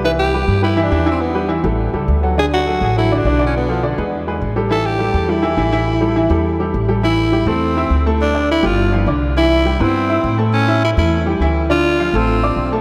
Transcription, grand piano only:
\new Staff \with { instrumentName = "Grand piano" } { \time 4/4 \key a \minor \tempo 4 = 206 <e e' e''>4 <g g' b'>4 <g g' b'>8 <e e' e''>8 <e e' e''>8 <e e' e''>8~ | <e e' e''>8 <g g' b'>8 <e e' e''>8 <g g' a'>4 <g g' a'>4 <fis fis' a'>8 | <d d' d''>4 <fis fis' a'>4 <fis fis' a'>8 <d d' d''>8 <d d' d''>8 <d d' d''>8~ | <d d' d''>8 <f f' a'>8 <d d' d''>8 <gis gis' b'>4 <gis gis' b'>4 <g g' a'>8 |
<e e' e''>4 <g g' a'>4 <g g' a'>8 <e e' e''>8 <e e' e''>8 <e e' e''>8~ | <e e' e''>8 <g g' a'>8 <e e' e''>8 <g g' a'>4 <g g' a'>4 <g g' a'>8 | <e e' e''>4 <g g' g''>8 <a a' a''>4 <e' e'' e'''>4 <a a' a''>8~ | <a a' a''>8 <d' d'' d'''>4 <g g' g''>4 <f f' f''>8 <d d' d''>4 |
<e e' e''>4 <g g' g''>8 <b b' b''>4 <e' e'' e'''>4 <a a' a''>8~ | <a a' a''>8 <e' e'' e'''>4 <a a' a''>4 <g g' g''>8 <e e' e''>4 | <d d' d''>4 <f f' f''>8 <a a' a''>4 <d' d'' d'''>4 <a a' a''>8 | }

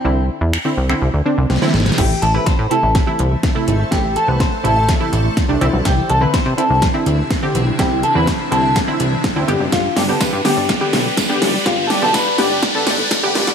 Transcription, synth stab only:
\new Staff \with { instrumentName = "Synth stab" } { \time 4/4 \key c \major \tempo 4 = 124 <d c' e'>8. r8 <d c' e'>16 r16 <d c' e'>8 r16 <d c' d'>8 r16 <d c' e'>8 r16 | <c a e'>8 r16 <c a e'>8 r16 <c a e'>8 r16 <c a e'>8 r8 <c a e'>8 r16 | <c a e'>8 r16 <c a b>8 r16 <c a e'>8 r16 <c a e'>8 r8 <c a d'>16 <d c' e'>8~ | <d c' e'>8 r16 <d c' e'>8 r16 <d c' e'>8 r16 <d c' e'>8 r8 <d c' g'>8 r16 |
<d c' e'>8 r16 <d c' e'>8 r16 <d c' e'>8 r16 <d c' e'>8 r8 <d c' e'>16 <d b g'>8~ | <d b g'>8 r16 <d b g'>8 r16 <d b g'>8 r16 <d b g'>8 r8 <d b g'>8 r16 | <d b g'>8 r16 <d b g'>8 r16 <d b g'>8 r16 <d b a'>8 r8 <d b g'>8 r16 | }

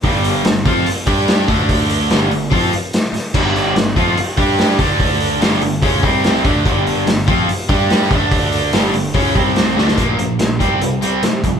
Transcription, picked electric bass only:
\new Staff \with { instrumentName = "Picked electric bass" } { \clef bass \time 4/4 \key d \dorian \tempo 4 = 145 g,,4 g,,8 f,8 r8 g,4 d,8~ | d,4 g,,8 g,,8 f,8 r4. | g,,4 g,,8 f,8 r8 g,4 d,8~ | d,4 g,,8 g,,8 cis,8 c,4 d,8 |
g,,4 g,,8 f,8 r8 g,4 d,8~ | d,4 g,,8 g,,8 cis,8 c,4 d,8 | bes,,8 bes,,8 bes,,8 c,8 c,8 c,8 c8 f,8 | }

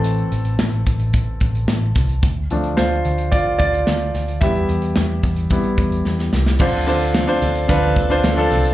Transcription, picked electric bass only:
\new Staff \with { instrumentName = "Picked electric bass" } { \clef bass \time 4/4 \key d \dorian \tempo 4 = 110 a,,8 a,,8 a,,8 a,,8. r16 a,,8 a,,8 c,8 | d,8 d,8 d,8 d,8. r16 d,8 d,8 d,8 | e,8 e,8 e,8 e,8. r16 e,8 e,8 c,8 | d,4~ d,16 r16 d,8 d,8 d,8 d,8 c,8 | }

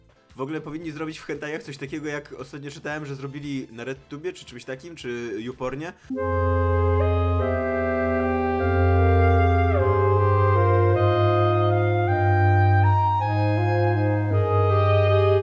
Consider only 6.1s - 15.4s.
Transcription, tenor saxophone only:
\new Staff \with { instrumentName = "Tenor saxophone" } { \time 6/8 \key f \minor \tempo 4. = 51 aes'4. g'4.~ | g'4. aes'8 g'8 f'8~ | f'2~ f'8 r8 | ees'8 f'8 ees'8 aes'8 g'8 aes'8 | }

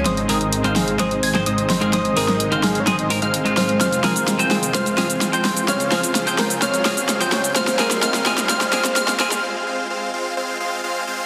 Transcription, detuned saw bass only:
\new Staff \with { instrumentName = "Detuned saw bass" } { \clef bass \time 4/4 \key aes \major \tempo 4 = 128 aes,,8 aes,,8. aes,,8. r8 aes,,8 aes,,8. aes,,16 | aes,,8 aes,,8. aes,,8. aes,,8. aes,,8. aes,8 | f,,8 f,,8. f,,8. f,,8 f,,8. f,,8. | des,8 des,8. des,8. des,8 des,8. des,8. |
aes,,8 aes,,8 aes,,8 aes,,8 aes,,8 aes,,8 aes,,8 aes,,8 | r1 | }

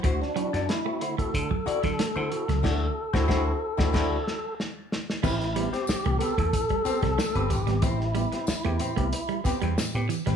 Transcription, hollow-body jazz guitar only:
\new Staff \with { instrumentName = "Hollow-body jazz guitar" } { \time 4/4 \key a \dorian \tempo 4 = 92 <e' fis' c''>16 r8 <e' fis' d''>16 r8 <e' fis' c''>16 r8. <e' fis' d''>16 r8 <e' fis' c''>16 r8 | <e' fis' d''>8 r16 <e' fis' c''>16 <e' fis' c''>8 r16 <e' fis' d''>16 <e' fis' d''>8 r4. | <c' g' b'>16 r8 <c' g' c''>16 r8 <c' g' b'>16 r8. <c' g' c''>16 r8 <c' g' b'>16 r8 | <c' g' c''>16 r8 <c' g' b'>16 r8 <c' g' c''>16 r8. <c' g' b'>16 <c' g' b'>16 r8. <c' g' b'>16 | }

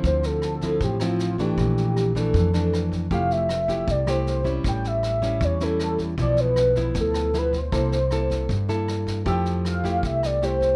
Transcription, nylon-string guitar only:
\new Staff \with { instrumentName = "Nylon-string guitar" } { \time 4/4 \key f \major \tempo 4 = 156 << { <f c' e'>4. <f c' e'>4 <f c' e'>4 <e a d'>8~ | <e a d'>4. <e a d'>4 <e a d'>4. | <a e' g'>4 r8 <a e' g'>4 <a e' g'>4 <g des' e'>8~ | <g des' e'>4. <g cis' e'>4 <g cis' e'>4. |
<f b e'>4. <f b e'>4. <f b e'>8 r8 | <bes e' a'>8 r8 <bes e' a'>4 r8 <bes e' a'>4. | <a e' g'>4. <a e' g'>4. <a e' g'>4 | } \\ { d2 a,2 | bes,2 f,2 | f2 c2 | a,2 e2 |
b,2 b,2 | c2 g,2 | f2 c2 | } >> }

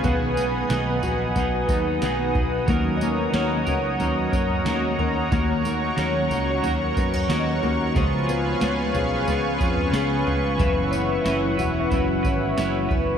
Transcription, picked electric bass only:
\new Staff \with { instrumentName = "Picked electric bass" } { \clef bass \time 4/4 \key dis \phrygian \tempo 4 = 91 b,,4 b,,8 ais,,8 b,,8 dis,8 b,,8 b,,8 | dis,4 dis,8 cis,8 dis,8 fis,8 dis,8 dis,8 | dis,4 dis,8 cis,8 dis,8 fis,8 dis,8 dis,8 | cis,4 cis,8 b,,8 cis,8 eis,8 cis,8 cis,8 |
fis,,4 fis,,8 e,,8 fis,,8 gis,,8 fis,,8 fis,,8 | }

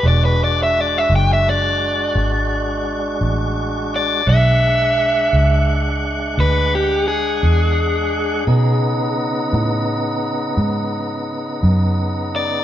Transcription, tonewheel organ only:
\new Staff \with { instrumentName = "Tonewheel organ" } { \time 12/8 \key e \mixolydian \tempo 4. = 57 <gis d' fis'>1. | <gis d' fis''>1. | <cis b dis'>1. | }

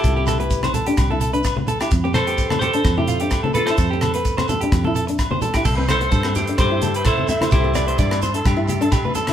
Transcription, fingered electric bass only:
\new Staff \with { instrumentName = "Fingered electric bass" } { \clef bass \time 4/4 \key c \major \tempo 4 = 128 c,2 c,2 | f,2 f,2 | f,2 f,2 | c,4 g,4 g,2 |
c,4 g,4 g,2 | }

